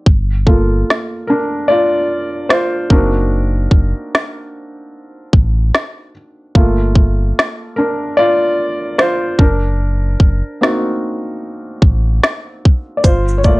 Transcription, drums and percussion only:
0.06 kick loud
0.47 kick medium
0.90 snare medium
2.50 snare loud
2.90 kick loud
3.71 kick medium
4.15 snare loud
5.33 kick medium
5.75 snare loud
6.55 kick loud
6.95 kick medium
7.39 snare loud
8.99 snare loud
9.39 kick loud
10.20 kick medium
10.63 snare loud
11.82 kick medium
12.24 snare loud
12.65 kick medium
13.04 kick loud
13.04 closed hi-hat medium
13.04 shaker medium
13.28 shaker soft
13.44 kick medium
13.44 shaker soft

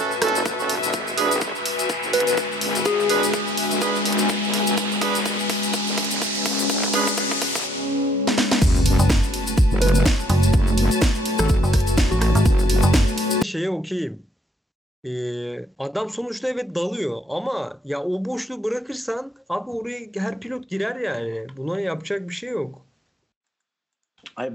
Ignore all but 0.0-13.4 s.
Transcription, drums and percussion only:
0.11 shaker soft
0.22 cross-stick medium
0.22 open hi-hat loud
0.28 closed hi-hat medium
0.35 closed hi-hat medium
0.35 shaker medium
0.46 kick loud
0.46 closed hi-hat medium
0.46 shaker medium
0.59 shaker soft
0.69 open hi-hat loud
0.83 closed hi-hat soft
0.83 shaker medium
0.93 kick loud
0.93 closed hi-hat medium
0.93 shaker medium
1.07 shaker soft
1.18 open hi-hat loud
1.31 closed hi-hat soft
1.31 shaker medium
1.41 kick loud
1.41 closed hi-hat medium
1.41 shaker medium
1.55 shaker soft
1.66 open hi-hat loud
1.79 closed hi-hat soft
1.79 shaker medium
1.89 kick loud
1.89 closed hi-hat medium
1.89 shaker medium
2.03 shaker soft
2.13 open hi-hat loud
2.20 closed hi-hat medium
2.27 closed hi-hat soft
2.27 shaker medium
2.37 kick loud
2.37 closed hi-hat medium
2.37 shaker medium
2.52 shaker soft
2.61 open hi-hat loud
2.75 closed hi-hat soft
2.75 shaker medium
2.85 kick loud
2.85 closed hi-hat medium
2.85 shaker medium
3.00 shaker soft
3.09 open hi-hat loud
3.23 closed hi-hat medium
3.23 shaker medium
3.33 kick loud
3.33 closed hi-hat medium
3.33 shaker medium
3.47 shaker soft
3.57 open hi-hat loud
3.71 closed hi-hat soft
3.71 shaker medium
3.81 kick loud
3.81 closed hi-hat medium
3.81 shaker medium
3.95 shaker soft
4.05 open hi-hat loud
4.12 closed hi-hat medium
4.18 closed hi-hat medium
4.18 shaker medium
4.29 kick loud
4.29 closed hi-hat medium
4.29 shaker medium
4.44 shaker soft
4.54 open hi-hat loud
4.67 closed hi-hat medium
4.67 shaker medium
4.77 kick loud
4.77 closed hi-hat medium
4.77 shaker medium
4.92 shaker soft
5.01 kick loud
5.01 open hi-hat loud
5.15 closed hi-hat medium
5.15 shaker medium
5.26 kick loud
5.26 closed hi-hat medium
5.26 shaker medium
5.39 shaker soft
5.50 kick loud
5.50 open hi-hat loud
5.63 closed hi-hat medium
5.63 shaker medium
5.74 kick loud
5.74 closed hi-hat medium
5.74 shaker medium
5.87 shaker soft
5.98 kick loud
5.98 open hi-hat loud
6.05 closed hi-hat medium
6.11 closed hi-hat medium
6.11 shaker medium
6.22 kick loud
6.22 closed hi-hat medium
6.22 shaker medium
6.34 shaker soft
6.46 kick loud
6.46 open hi-hat loud
6.59 closed hi-hat medium
6.59 shaker medium
6.70 kick loud
6.70 closed hi-hat medium
6.70 shaker medium
6.83 kick medium
6.83 shaker soft
6.93 kick loud
6.93 open hi-hat loud
7.07 kick medium
7.07 closed hi-hat medium
7.07 shaker medium
7.17 kick loud
7.17 closed hi-hat medium
7.17 shaker medium
7.31 kick loud
7.31 shaker soft
7.42 kick loud
7.42 open hi-hat loud
7.55 kick loud
7.55 closed hi-hat medium
7.55 shaker medium
8.27 snare medium
8.38 snare medium
8.51 snare medium
8.62 kick loud
8.62 closed hi-hat medium
8.62 crash loud
8.62 shaker medium
8.76 shaker soft
8.86 open hi-hat loud
8.86 ride medium
8.99 closed hi-hat medium
8.99 shaker medium
9.10 kick loud
9.10 snare loud
9.10 closed hi-hat medium
9.10 shaker medium
9.23 shaker soft
9.34 open hi-hat medium
9.34 ride medium
9.47 closed hi-hat medium
9.47 shaker medium
9.57 kick loud
9.57 closed hi-hat medium
9.57 shaker medium
9.71 shaker soft
9.82 open hi-hat loud
9.82 ride medium
9.88 closed hi-hat medium
9.95 closed hi-hat medium
9.95 shaker medium
10.06 kick loud
10.06 snare loud
10.06 closed hi-hat medium
10.06 shaker medium
10.20 shaker soft
10.30 open hi-hat medium
10.30 ride medium
10.43 closed hi-hat medium
10.43 shaker medium
10.53 kick loud
10.53 closed hi-hat medium
10.53 shaker medium
10.67 shaker soft
10.78 open hi-hat loud
10.78 ride medium
10.91 closed hi-hat medium
10.91 shaker medium
11.02 kick loud
11.02 snare loud
11.02 closed hi-hat medium
11.02 shaker medium
11.15 shaker soft
11.25 open hi-hat loud
11.25 ride medium
11.38 cross-stick medium
11.38 closed hi-hat medium
11.38 shaker medium
11.49 kick loud
11.49 closed hi-hat medium
11.49 shaker medium
11.64 shaker soft
11.73 kick medium
11.73 cross-stick medium
11.73 open hi-hat loud
11.73 ride medium
11.80 closed hi-hat medium
11.87 closed hi-hat medium
11.87 shaker medium
11.97 kick loud
11.97 snare loud
11.97 closed hi-hat medium
11.97 shaker medium
12.12 shaker soft
12.22 cross-stick medium
12.22 open hi-hat medium
12.22 ride medium
12.35 closed hi-hat medium
12.35 shaker medium
12.45 kick loud
12.45 closed hi-hat medium
12.45 shaker medium
12.59 shaker soft
12.70 open hi-hat loud
12.70 ride medium
12.82 closed hi-hat medium
12.82 shaker medium
12.94 kick loud
12.94 snare loud
12.94 closed hi-hat medium
12.94 shaker medium
13.08 shaker soft
13.18 open hi-hat loud
13.18 ride medium
13.31 closed hi-hat soft
13.31 shaker medium

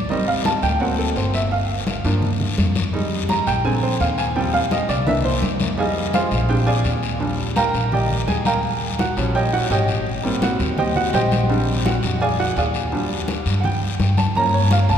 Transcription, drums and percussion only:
0.09 high conga soft
0.09 long guiro medium
0.28 high conga soft
0.44 high conga loud
0.44 short guiro medium
0.62 high conga soft
0.62 short guiro medium
0.80 high conga soft
0.80 long guiro medium
0.99 high conga soft
1.16 high conga soft
1.16 short guiro medium
1.34 high conga soft
1.34 short guiro medium
1.51 high conga soft
1.51 long guiro medium
1.69 high conga soft
1.87 high conga medium
1.87 short guiro medium
2.05 high conga soft
2.05 short guiro medium
2.22 high conga soft
2.22 low conga medium
2.22 long guiro medium
2.40 high conga soft
2.40 low conga medium
2.58 high conga medium
2.58 short guiro medium
2.76 high conga medium
2.76 short guiro medium
2.93 high conga soft
2.93 long guiro medium
3.11 high conga soft
3.29 high conga medium
3.29 short guiro medium
3.46 high conga soft
3.46 short guiro medium
3.64 high conga soft
3.64 long guiro medium
3.82 high conga soft
4.00 high conga soft
4.00 short guiro medium
4.18 high conga soft
4.18 short guiro medium
4.36 high conga soft
4.36 long guiro medium
4.54 high conga soft
4.71 high conga medium
4.71 short guiro medium
4.89 high conga soft
4.89 short guiro medium
5.07 high conga soft
5.07 low conga medium
5.07 long guiro medium
5.25 high conga soft
5.42 high conga medium
5.42 short guiro medium
5.60 high conga medium
5.60 short guiro medium
5.78 high conga soft
5.78 long guiro medium
5.96 high conga soft
6.13 high conga medium
6.13 short guiro medium
6.31 high conga soft
6.31 short guiro medium
6.49 high conga soft
6.49 long guiro medium
6.67 high conga soft
6.84 high conga soft
6.84 short guiro medium
7.03 high conga soft
7.03 short guiro medium
7.20 high conga soft
7.20 long guiro medium
7.39 high conga soft
7.56 high conga medium
7.56 short guiro medium
7.74 high conga soft
7.74 short guiro medium
7.92 high conga soft
7.92 low conga medium
7.92 long guiro medium
8.10 high conga soft
8.10 low conga medium
8.28 high conga medium
8.28 short guiro medium
8.45 high conga medium
8.45 short guiro medium
8.63 high conga soft
8.63 long guiro medium
8.81 high conga soft
8.99 high conga medium
8.99 short guiro medium
9.17 high conga soft
9.17 short guiro medium
9.35 high conga soft
9.35 long guiro medium
9.53 high conga soft
9.71 high conga soft
9.71 short guiro medium
9.88 high conga soft
9.88 short guiro medium
10.06 high conga soft
10.06 long guiro medium
10.24 high conga soft
10.42 high conga medium
10.42 short guiro medium
10.59 high conga soft
10.59 short guiro medium
10.78 high conga soft
10.78 low conga medium
10.78 long guiro medium
10.96 high conga soft
10.96 low conga medium
11.13 high conga medium
11.13 short guiro medium
11.31 high conga medium
11.31 short guiro medium
11.50 high conga soft
11.50 long guiro medium
11.68 high conga soft
11.85 high conga medium
11.85 short guiro medium
12.03 high conga soft
12.03 short guiro medium
12.21 high conga soft
12.21 long guiro medium
12.39 high conga soft
12.56 high conga soft
12.56 short guiro medium
12.74 high conga soft
12.74 short guiro medium
12.92 high conga soft
12.92 long guiro medium
13.10 high conga soft
13.28 high conga medium
13.28 short guiro medium
13.46 high conga soft
13.46 short guiro medium
13.64 high conga soft
13.64 low conga medium
13.64 long guiro medium
13.82 high conga soft
14.00 high conga medium
14.00 short guiro medium
14.17 high conga medium
14.17 short guiro medium
14.35 high conga soft
14.35 long guiro medium
14.53 high conga soft
14.71 high conga medium
14.71 short guiro medium
14.89 high conga soft
14.89 short guiro medium

